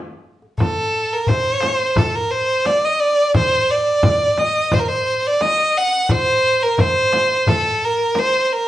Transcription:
0.42 darbuka ka
0.58 A4, darbuka dum, frame drum
1.13 A#4
1.27 C5, darbuka dum, frame drum
1.61 darbuka tek, frame drum
1.96 A4, darbuka dum, frame drum
2.15 A#4
2.31 C5
2.65 D5, darbuka tek, frame drum
2.83 D#5, darbuka ka
3.00 D5
3.34 C5, frame drum, darbuka dum
3.71 D5
4.03 frame drum, darbuka dum
4.38 D#5, frame drum
4.72 C5, frame drum, darbuka dum
4.79 A#4
4.88 C5
5.27 D5
5.41 D#5, darbuka tek, frame drum
5.58 darbuka ka
5.78 F#5
6.09 C5, frame drum, darbuka dum
6.63 A#4
6.78 C5, darbuka dum, frame drum
7.13 darbuka tek, frame drum
7.47 A4, darbuka dum, frame drum
7.85 A#4
8.15 C5, darbuka tek, frame drum
8.33 darbuka ka
8.44 C5
8.53 A#4

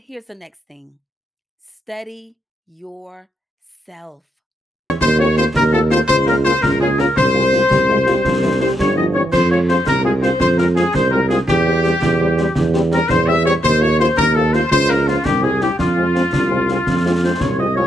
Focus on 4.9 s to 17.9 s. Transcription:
5.01 D#2 C5, concert bass drum, snare, crash
5.19 A3 C4 F4 C#5
5.37 A3 C4 F4 C5, snare
5.54 D#2 A#4, concert bass drum, snare
5.72 A3 C4 F4 A4
5.90 A3 C4 F4 C5, snare
6.08 C#2 C5, concert bass drum, snare
6.26 A#3 C#4 F4 A#4, snare
6.45 A#3 C#4 F4 C5, snare
6.62 C#2 A#4, concert bass drum, snare
6.80 A#3 C#4 F4 G#4
6.99 A#3 C#4 F4 A#4, snare
7.16 C2 C5, concert bass drum, snare
7.35 G#3 C4 F4
7.53 G#3 C4 F4, snare
7.70 C2 G3, concert bass drum, snare
7.88 G#3 C4 F4
8.06 G3 G#3 C4 F4, snare
8.24 C2 F3, concert bass drum, snare
8.42 E3 G3 C4 E4
8.60 G3 C4 E4 C5
8.78 G1 G3 C#5, concert bass drum, snare
8.95 F3 G3 C4 E4 D#5
9.14 E3 G3 C4 E4 C#5
9.32 F2 C5, concert bass drum, snare, crash
9.50 G#3 C4 F4 C#5
9.68 G#3 C4 F4 C5, snare
9.86 C2 A#4, concert bass drum, snare
10.04 G#3 C4 F4 G#4
10.22 G#3 C4 F4 C5, snare
10.40 F2 C5, concert bass drum, snare
10.58 G#3 C4 F4 A#4, snare
10.75 G#3 C4 F4 G#4, snare
10.94 C2 C5, concert bass drum, snare
11.11 G#3 C4 F4 A#4
11.29 G#3 C4 F4 G#4, snare
11.48 E2 G4, concert bass drum, snare
11.66 G3 C4 G4
11.84 G3 C4 G4, snare
12.02 E2, concert bass drum, snare
12.20 G3 C4 G4
12.38 G3 C4 G4, snare
12.55 E2, concert bass drum, snare
12.74 G3 C4 G4, snare
12.91 G3 C4 G4 A#4, snare
13.09 E2 C5, concert bass drum, snare
13.27 G3 C4 G4 E5
13.45 G3 C4 G4 C#5, snare
13.63 D#2 C5, concert bass drum, snare, crash
13.81 F3 A3 F4 C#5
13.99 F3 A3 F4 C5, snare
14.17 D#2 A#4, concert bass drum, snare
14.35 F3 A3 F4 A4
14.53 F3 A3 F4 C5, snare
14.71 C#2 C5, concert bass drum, snare
14.89 F3 A#3 F4 A#4, snare
15.07 F3 A#3 F4, snare
15.25 C2 G4, concert bass drum, snare
15.42 G3 C4 E4 G#4
15.61 G3 C4 E4 G4, snare
15.78 F2 F4, concert bass drum, snare
15.96 G#3 C4 F4
16.14 G#3 C4 F4, snare
16.32 C2, concert bass drum, snare
16.51 G#3 C4 F4
16.68 G#3 C4 F4, snare
16.87 F2, concert bass drum, snare
17.04 G#3 C4 F4
17.23 G#3 C4 F4 C5
17.40 C2 C#5, concert bass drum, snare
17.59 G#3 C4 F4 D#5
17.76 G#3 C4 F4 C#5

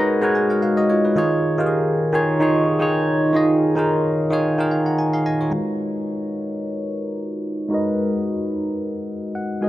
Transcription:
Already playing: G#3 D#4 F#4 A#4 B4 C#5 D#5
0.21 G#3 D#4 F#4 A#4 B4 C#5
0.35 B4 G#5
0.50 A#4 F#5
0.62 G#4 F5
0.77 F#4 D#5
0.90 F4 C#5
1.05 D#4 B4
1.15 D#3 D#4 F4 G#4 C#5
1.58 D#3 D#4 F4 G4 A#4
1.66 G#4
2.12 D#3 D#4 F4 G#4 C#5
2.39 D#3 D#4 F4 G#4 C#5
2.79 D#3 D#4 F4 G#4 C#5
3.34 D#3 D#4 F4 G#4 D#5
3.76 D#3 D#4 F4 G#4 A#4
4.30 D#3 D#4 F4 G#4 C#5
4.58 D#3 D#4 F4 G#4 A#4
4.71 F5
4.86 F#5
4.99 G#5
5.13 G#4 F5
5.26 D#5 G#5
5.41 F4 C#5
5.50 G#3 D#4 F#4 A#4
5.55 B4 C#5
7.69 G#3 D#4 F#4 A#4
7.73 B4 D#5
9.35 F#5
9.61 G#3 D#4 F#4 A#4 B4 D#5 G#5

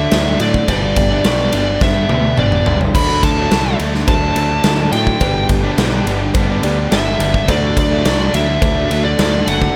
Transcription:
Already playing: D3 A3 D4 F#4 A4 D5 E5
0.11 D2 D3 F#3 A3, snare, ride, cowbell
0.16 D4
0.39 A2 D3 F#3 A3 F#4 D5, ride
0.44 D4
0.54 muted overdriven electric guitar stroke, kick
0.67 G1 G2 D3 G3 B3 D4 G4 B4 D5, kick, ride, cowbell
0.71 D4
0.83 muted overdriven electric guitar stroke
0.96 G1 G3 B3 D4 G4, kick, ride
1.10 G3 B3 D4 G4 B4 E5
1.24 B1 G2 D3 G3 B3 D4 G4 D5, snare, ride, cowbell
1.52 G1 D3 G3 B3 D4 G4, ride
1.68 muted overdriven electric guitar stroke
1.79 G2 D3 G3 B3 G4 E5, kick, snare, cowbell
1.83 D4
1.96 G3 B3 D4
2.09 D2 D3 G3 B3 D4 G4 B4 D5, high tom
2.13 D4
2.23 G3 B3 D4, muted overdriven electric guitar stroke
2.38 G1 G2 D3 G3 B3 D4 G4 D5, mid tom, cowbell
2.52 mid tom
2.66 G1 D3 G3 B3 D4 G4, floor tom
2.81 muted overdriven electric guitar stroke, floor tom
2.93 D2 D3 F#3 A3 D4 F#4 A4 D5 B5, kick, ride, cowbell, crash
3.11 muted overdriven electric guitar stroke
3.23 D2 A3 D4 F#4 A5, kick, ride
3.37 F#3 A3 D4 F#4 A4 E5
3.50 C2 D3 F#3 A3 D4 F#4, snare, ride, cowbell
3.79 D2 D3 F#3 A3 D4 F#4, ride
3.94 muted overdriven electric guitar stroke, snare
4.07 D2 D3 F#3 A3 D4 F#4 A5, kick, ride, cowbell
4.22 F#3 A3 D4
4.34 D2 D3 F#3 A3 D4 F#4 A4 C5, ride
4.39 D4
4.50 F#3 A3 D4, muted overdriven electric guitar stroke
4.64 D2 D3 F#3 A3 D4 F#4, snare, ride, cowbell
4.92 A2 D3 F#3 A3 D4 F#4 G5, ride
5.07 muted overdriven electric guitar stroke, kick
5.20 G1 G2 D3 G3 B3 D4 G4 B4 D5, kick, ride, cowbell
5.35 muted overdriven electric guitar stroke
5.49 G1 G3 B3 D4 G4, kick, ride
5.63 G3 B3 D4 G4 B4 D5
5.78 B1 G2 D3 G3 B3 D4 G4, snare, ride, cowbell
6.06 G1 D3 G3 B3 D4 G4, ride
6.20 muted overdriven electric guitar stroke
6.34 G2 D3 G3 B3 D4 G4, kick, ride, cowbell
6.50 G3 B3 D4
6.63 D2 D3 G3 B3 D4 G4 B4 D5, ride
6.76 G3 B3 D4, muted overdriven electric guitar stroke
6.91 G1 G2 D3 G3 B3 D4 G4 E5, snare, ride, cowbell
7.20 G1 D3 G3 B3 D4 G4, ride
7.33 muted overdriven electric guitar stroke, kick
7.48 D2 D3 F#3 A3 D4 F#4 A4 D5, kick, ride, cowbell
7.62 muted overdriven electric guitar stroke
7.76 D2 A3 D4 F#4 D5, kick, ride
7.91 F#3 A3 D4 F#4 A4 E5
8.04 C2 D3 F#3 A3 D4 F#4, snare, ride, cowbell
8.34 D2 D3 F#3 A3 D4 F#4 E5, ride
8.48 muted overdriven electric guitar stroke
8.62 D2 D3 F#3 A3 D4 F#4, kick, ride, cowbell
8.76 F#3 A3 D4
8.90 D2 D3 F#3 A3 D4 F#4 A4 D5, ride
9.03 F#3 A3 D4 D5, muted overdriven electric guitar stroke
9.19 D2 D3 F#3 A3 D4 F#4, snare, ride, cowbell
9.46 F#1 D3 F#3 A3 D4 F#4 F#5, ride
9.61 muted overdriven electric guitar stroke, kick

